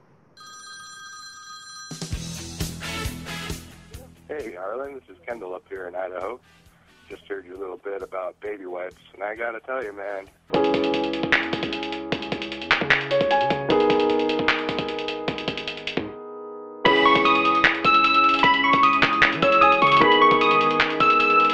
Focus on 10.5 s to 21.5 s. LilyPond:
<<
  \new Staff \with { instrumentName = "Synth pluck" } { \time 4/4 \key cis \dorian \tempo 4 = 152 r1 | r1 | r1 | r1 |
b''8 cis'''8 dis'''4 r8 e'''8 e'''4 | b''8 cis'''8 dis'''4 r8 e'''8 dis'''8 cis'''8 | b''8 cis'''8 dis'''4 r8 e'''8 e'''4 | }
  \new Staff \with { instrumentName = "Grand piano" } { \time 4/4 \key cis \dorian << { r1 | r2 r8 cis''8 gis''4 | r1 | r1 |
r1 | r2 r8 cis''8 gis''4 | r1 | } \\ { <e cis' gis'>1~ | <e cis' gis'>1 | <dis b gis'>1~ | <dis b gis'>1 |
<e cis' gis'>1~ | <e cis' gis'>1 | <dis b gis'>1 | } >> }
  \new Staff \with { instrumentName = "Ambient pad" } { \time 4/4 \key cis \dorian << { r1 | r1 | r1 | r1 |
<gis gis'>1~ | <gis gis'>1~ | <gis gis'>1 | } \\ { r1 | r1 | r1 | r1 |
<e cis'>1~ | <e cis'>1 | <dis b>1 | } >> }
  \new Staff \with { instrumentName = "808-style bass" } { \clef bass \time 4/4 \key cis \dorian cis,8 cis,8 cis,8. cis,8 e,16 cis,4. | cis,8 cis,8. e,8 cis4 cis,8 cis16 cis8 | gis,,8 b,,8 gis,,8. gis,,8. gis,,16 gis,,4~ gis,,16 | gis,,8 gis,,4~ gis,,16 gis,16 r2 |
cis,8. cis,16 cis,4. cis,4. | cis,8. cis,8. cis,8. e16 cis,8. b,,16 cis8 | gis,,8. gis,,16 gis,,4. gis,,4. | }
  \new DrumStaff \with { instrumentName = "Drums" } \drummode { \time 4/4 <hh bd>16 hh16 <hh bd>16 hh16 hh16 hh16 hh16 bd16 <hc hh>16 hh16 <hh bd>16 <hh bd>16 hh16 hh16 hh8 | <hh bd>16 hh16 <hh bd>16 hh16 hh16 hh16 <hc hh hho>16 bd16 <hc hh>16 hh16 hh16 <hh bd>16 hh16 hh16 <hh bd>8 | <hh bd>16 hh16 <hh bd>16 hh16 hh16 hh16 hh16 bd16 <hc hh>16 hh16 <hh bd>16 <hh bd>16 hh16 hh16 hh8 | <hh bd>16 hh16 <hh bd>16 hh16 hh16 hh16 <hh hho>16 bd16 r4 r4 |
<cymc hh bd>16 hh8 <hh bd>16 hh16 hh16 hh16 hh16 <hc hh>16 hh16 <hh bd>16 hh16 hh16 hh16 hh32 hh32 hh32 hh32 | <hh bd>16 hh8 <hh bd>16 hh16 hh16 <hc hh bd>16 hh16 <hc hh>16 hh16 <hh bd>16 hh16 hh16 hh16 hh32 hh32 hh32 hh32 | <hh bd>16 hh8 <hh bd>16 hh16 hh16 hh16 hh16 <hc hh>16 hh16 <hh bd>16 hh16 hh16 hh16 hh32 hh32 hh16 | }
>>